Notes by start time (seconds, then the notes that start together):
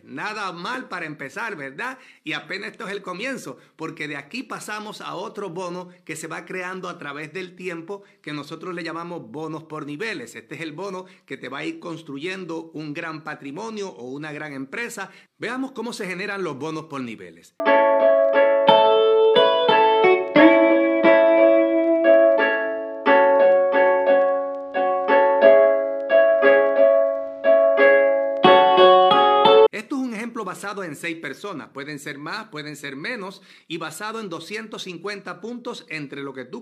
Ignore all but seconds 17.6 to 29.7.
17.66 C#4 E4 A4 C#5
18.00 C#4 E4 C#5
18.33 C#4 E4 A4 C#5
18.67 C#4 E4 A4 C#5
19.34 C#4 E4 B4 C#5
19.68 C#4 E4 A4 C#5
20.04 F#4
20.36 C#4 E4 A4 C#5
20.70 C#4 E4 C#5
21.03 C#4 E4 A4 C#5
21.37 C#4 E4 C#5
22.04 C#4 E4 C#5
22.38 C#4 E4 A4 C#5
23.06 C#4 F#4 A4 C#5
23.39 C#4 F#4 C#5
23.72 C#4 F#4 A4 C#5
24.06 C#4 F#4 C#5
24.74 C#4 F#4 C#5
25.08 C#4 F#4 A4 C#5
25.42 C#4 E4 G#4 C#5
26.09 C#4 E4 C#5
26.42 C#4 E4 G#4 C#5
26.76 C#4 E4 C#5
27.44 C#4 E4 C#5
27.77 C#4 E4 G#4 C#5
28.44 C#4 F#4 A4 C#5
28.77 C#4 F#4 C#5
29.11 C#4 F#4 G#4 C#5
29.45 C#4 F#4 A4 C#5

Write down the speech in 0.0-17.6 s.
Nada mal para empezar, ¿verdad? Y apenas esto es el comienzo, porque de aquí pasamos a otro bono que se va creando a través del tiempo, que nosotros le llamamos bonos por niveles. Este es el bono que te va a ir construyendo un gran patrimonio o una gran empresa. Veamos cómo se generan los bonos por niveles.